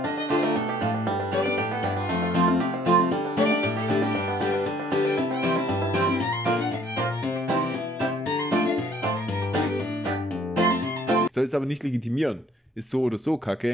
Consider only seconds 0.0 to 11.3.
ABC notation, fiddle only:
X:1
M:4/4
L:1/8
Q:1/4=234
K:C
V:1 name="Fiddle"
_e e c _B A4 | z2 d2 G A E F- | F3 z4 z | z2 d2 G A E G- |
G3 z4 g | a g2 a3 g2 | _b c' g ^f =f g c _B | c G _E G =E2 z2 |
_b c' g f f g c _B | _B G _E G D2 z2 | z2 c' a c' a g a |]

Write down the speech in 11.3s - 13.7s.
Soll es aber nicht legitimieren. Ist so oder so kacke.